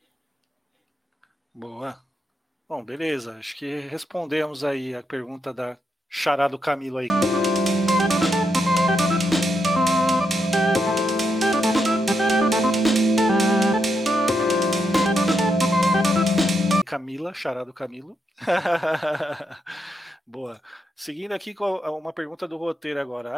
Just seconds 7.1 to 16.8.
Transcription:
Already playing: G3 D4 E5
7.22 F3 D4 E4 F4 G4 C5, ride
7.33 D4
7.44 ride
7.56 ride
7.66 ride
7.88 C5, ride
7.99 G4, ride
8.10 D4, ride
8.21 E4, snare
8.32 A4, ride
8.55 C4, ride
8.66 C5
8.77 C5, ride
8.88 G4
8.99 D4, ride
9.10 E4
9.20 ride
9.32 snare
9.42 ride
9.65 D5, ride
9.76 C4
9.87 ride
10.09 ride
10.21 D5
10.31 ride
10.53 G4, ride
10.74 A3 E4 G4 A4 C5, ride
10.87 A3
10.97 ride
11.09 ride
11.19 ride
11.41 G4, ride
11.53 D4, ride
11.63 A3, ride
11.75 C4, snare
11.85 E4, ride
12.08 G3, ride
12.19 G4
12.30 G4, ride
12.41 D4
12.52 A3, ride
12.63 C4
12.74 ride
12.85 snare
12.96 ride
13.18 A4, ride
13.29 G3
13.40 ride
13.62 ride
13.74 A4
13.84 ride
14.06 D4, ride
14.28 F3 G3 D4 E4 F4 G4 C5 E5, ride
14.39 D4
14.50 ride
14.62 ride
14.73 ride
14.94 C5, snare, ride
15.05 G4, ride
15.16 D4, ride
15.28 E4, snare
15.38 A4, ride
15.60 C4, ride
15.72 C5
15.83 C5, ride
15.94 G4
16.04 D4, ride
16.16 E4
16.26 ride
16.38 snare
16.49 ride
16.71 D5, ride

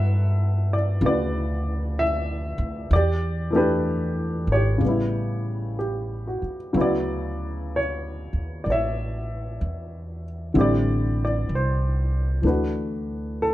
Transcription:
Already playing: G2 F#3 B3 E4 A4 B4 E5 F#5
0.73 D5
1.01 D2 C#3 F#4
1.05 B4 D5
1.99 E5
2.58 D2
2.91 E2 D5
2.96 G4
3.50 E3 A3
3.55 D4 G4 B4
4.47 G#1
4.52 G4 C#5
4.78 A1 C#3 G3
4.84 B3
4.89 E4
5.79 G4
6.27 F#4
6.42 muted upright bass stroke
6.73 D2 C#3 F#3 B3
6.77 E4 F#4
6.81 D5
7.76 C#5
8.33 D#2
8.64 A1 D5
8.70 C#5 E5
9.61 E2
10.54 A1 D3 G3 C4 E4
10.59 G4 D5
11.25 D5
11.49 C2
11.55 C5
12.42 D2 E3 A3 D4
12.47 F#4 B4
13.42 A4

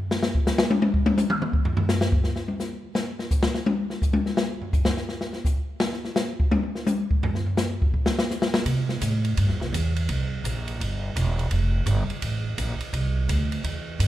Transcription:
0.11 snare
0.23 snare
0.35 kick
0.47 snare, hi-hat pedal
0.58 snare
0.70 high tom
0.82 high tom
0.94 kick
1.06 high tom
1.18 hi-hat pedal, high tom
1.30 mid tom
1.42 mid tom
1.53 kick
1.65 floor tom
1.77 floor tom
1.89 snare, hi-hat pedal
2.01 snare
2.12 kick
2.24 snare
2.36 snare
2.48 high tom
2.60 snare, hi-hat pedal
2.95 snare
3.19 snare
3.31 kick, hi-hat pedal
3.43 snare
3.55 snare
3.66 high tom
3.90 snare
4.02 kick, hi-hat pedal
4.13 high tom
4.26 snare
4.37 snare
4.62 floor tom
4.73 kick, hi-hat pedal
4.85 snare
4.97 snare
5.09 snare
5.21 snare
5.33 snare
5.45 kick, hi-hat pedal
5.80 snare
5.93 snare
6.05 snare
6.16 snare, hi-hat pedal
6.40 kick
6.51 high tom
6.63 high tom
6.75 snare
6.87 hi-hat pedal, high tom
7.11 kick
7.23 floor tom
7.35 snare
7.46 floor tom
7.57 snare, hi-hat pedal
7.82 kick
7.94 kick
8.06 snare
8.19 snare
8.31 snare, hi-hat pedal
8.42 snare
8.54 snare
8.66 C3, kick, ride
8.89 snare
9.01 A2, kick, hi-hat pedal, ride
9.25 ride
9.37 G2, kick, ride
9.48 E2, snare
9.60 C2, snare
9.73 E2, kick, hi-hat pedal, ride
9.96 ride
10.09 C2, kick, ride
10.44 A#1, kick, hi-hat pedal, ride
10.68 ride
10.80 G1, kick, ride
11.16 E1, kick, hi-hat pedal, ride
11.39 ride
11.51 F1, kick, ride
11.86 G1, kick, hi-hat pedal, ride
12.08 muted upright bass stroke, ride
12.22 A1, kick, ride
12.58 A#1, kick, hi-hat pedal, ride
12.80 muted upright bass stroke, ride
12.93 C2, kick, ride
13.29 D2, kick, hi-hat pedal, ride
13.52 ride
13.64 E2, kick, ride
13.99 G2, kick, hi-hat pedal, ride

